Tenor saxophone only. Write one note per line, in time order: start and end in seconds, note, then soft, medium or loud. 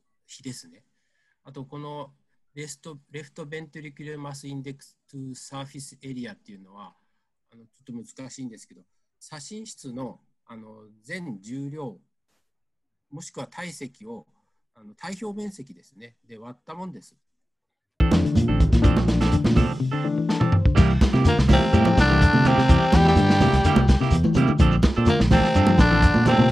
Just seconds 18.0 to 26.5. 21.28 21.38 A#3 medium
21.53 21.96 C4 medium
22.01 22.49 D4 medium
22.48 22.98 C4 loud
22.96 23.07 G4 medium
23.08 23.98 G4 medium
25.09 25.20 A#3 medium
25.32 25.76 C4 medium
25.80 26.24 D4 loud
26.28 26.51 C4 medium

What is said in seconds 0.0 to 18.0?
比ですね。あとこの rest left ventricular mass index to surface area っていうのは あのちょっと難しいんですけど左心室のあの全重量もしくは体積をあの体表面積ですねで割ったもんです。